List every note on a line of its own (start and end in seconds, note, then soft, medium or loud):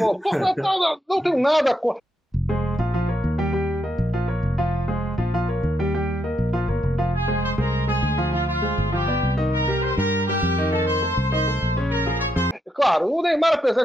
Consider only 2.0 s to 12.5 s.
2.34 2.76 F1 medium
2.49 2.74 G#3 medium
2.49 2.74 G#4 medium
2.49 2.74 C5 medium
2.79 3.21 A#1 medium
2.79 2.91 F3 medium
2.79 2.91 F4 medium
2.79 2.92 F5 medium
2.94 3.06 F3 medium
2.94 3.06 F4 medium
2.94 3.07 F5 medium
3.08 3.33 A#3 medium
3.08 3.33 A#4 medium
3.08 3.33 C#5 medium
3.24 3.93 D#2 medium
3.38 3.51 G3 medium
3.38 3.51 G4 medium
3.38 3.51 G5 medium
3.53 3.78 G3 medium
3.53 3.78 G4 medium
3.53 3.78 G5 medium
3.83 4.08 A#3 medium
3.83 4.08 A#4 medium
3.83 4.08 D#5 medium
3.98 4.40 A#1 medium
4.13 4.26 F3 medium
4.13 4.26 F4 medium
4.13 4.26 F5 medium
4.28 4.53 A#3 medium
4.28 4.53 A#4 medium
4.28 4.53 C#5 medium
4.43 5.13 F1 medium
4.58 4.83 F3 medium
4.58 4.83 F4 medium
4.58 4.83 F5 medium
4.88 5.13 G#3 medium
4.88 5.13 G#4 medium
4.88 5.13 C5 medium
5.18 5.60 A#1 medium
5.18 5.30 F3 medium
5.18 5.30 F4 medium
5.18 5.31 F5 medium
5.34 5.46 F3 medium
5.34 5.46 F4 medium
5.34 5.46 F5 medium
5.48 5.73 A#3 medium
5.48 5.73 A#4 medium
5.48 5.73 C#5 medium
5.63 6.33 D#2 medium
5.79 5.91 G3 medium
5.79 5.91 G4 medium
5.79 5.91 G5 medium
5.94 6.18 G3 medium
5.94 6.19 G4 medium
5.94 6.19 G5 medium
6.23 6.48 A#3 medium
6.23 6.48 A#4 medium
6.23 6.48 D#5 medium
6.38 6.66 A#1 medium
6.53 6.65 F3 medium
6.53 6.65 F4 medium
6.53 6.66 F5 medium
6.68 6.82 G1 medium
6.68 6.93 A#3 medium
6.68 6.93 A#4 medium
6.68 6.93 C#5 medium
6.83 7.52 F1 medium
6.98 7.11 F3 medium
6.98 7.10 F4 medium
6.98 7.11 F5 medium
7.14 7.41 G#4 medium
7.14 7.42 G#5 medium
7.28 7.52 G#3 medium
7.28 7.53 G#4 medium
7.28 7.53 C5 medium
7.44 7.51 C5 medium
7.44 7.51 C6 medium
7.58 8.00 C2 medium
7.58 7.82 G#3 medium
7.58 7.82 G#4 medium
7.58 7.86 A#4 medium
7.58 7.83 C5 medium
7.58 7.87 A#5 medium
7.87 8.12 G#3 medium
7.87 8.30 G#4 medium
7.87 8.13 G#4 medium
7.87 8.12 C5 medium
7.87 8.30 G#5 medium
8.02 8.72 D2 medium
8.18 8.30 F3 medium
8.18 8.30 F4 medium
8.18 8.30 F5 medium
8.32 8.57 F3 medium
8.32 8.46 F4 medium
8.32 8.57 F4 medium
8.32 8.57 F5 medium
8.32 8.47 F5 medium
8.48 8.90 F4 medium
8.48 8.90 F5 medium
8.62 8.87 G#3 medium
8.62 8.87 G#4 medium
8.62 8.87 C5 medium
8.78 9.20 G1 loud
8.92 9.05 F3 medium
8.92 9.05 F4 medium
8.92 9.34 G4 medium
8.92 9.05 F5 medium
8.92 9.36 G5 medium
9.07 9.32 B3 medium
9.07 9.32 B4 medium
9.07 9.32 D5 medium
9.23 9.92 C2 medium
9.37 9.62 D#3 medium
9.37 9.62 D#4 medium
9.37 9.62 D#5 medium
9.52 9.80 A#4 medium
9.52 9.81 A#5 medium
9.67 9.92 G3 medium
9.67 9.92 G4 medium
9.67 9.92 A#4 medium
9.82 9.97 C5 loud
9.82 9.99 C6 medium
9.96 10.39 G2 medium
9.96 10.23 G3 medium
9.96 10.23 G4 medium
9.96 10.25 A#4 medium
9.96 10.23 A#4 medium
9.96 10.26 A#5 medium
10.26 10.53 G3 medium
10.26 10.68 G4 loud
10.26 10.53 G4 medium
10.26 10.53 A#4 medium
10.26 10.70 G5 medium
10.42 11.12 F2 medium
10.58 10.70 D#3 medium
10.58 10.70 D#4 medium
10.58 10.70 D#5 medium
10.71 10.97 D#3 medium
10.71 10.97 D#4 medium
10.71 10.86 A4 medium
10.71 10.97 D#5 medium
10.71 10.87 A5 medium
10.86 11.28 C5 loud
10.86 11.29 C6 medium
11.02 11.27 A3 medium
11.02 11.27 A4 medium
11.02 11.27 C5 medium
11.17 11.59 C2 medium
11.31 11.44 D#3 medium
11.31 11.44 D#4 medium
11.31 11.73 C5 loud
11.31 11.45 D#5 medium
11.31 11.74 C6 medium
11.47 11.72 A3 medium
11.47 11.72 A4 medium
11.47 11.72 C5 medium
11.62 12.32 A#1 medium
11.76 12.01 C#3 medium
11.76 12.01 C#4 medium
11.76 12.02 C#5 medium
11.91 12.19 A#4 medium
11.91 12.20 A#5 medium
12.06 12.31 F3 medium
12.06 12.31 F4 medium
12.06 12.31 G#4 medium
12.20 12.27 C#5 medium
12.20 12.28 C#6 medium
12.35 12.51 F2 medium
12.35 12.51 F3 medium
12.35 12.51 F4 medium
12.35 12.51 G#4 medium
12.35 12.51 C5 medium
12.35 12.51 C6 medium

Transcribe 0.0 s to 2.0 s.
vou não, não, não tenho nada.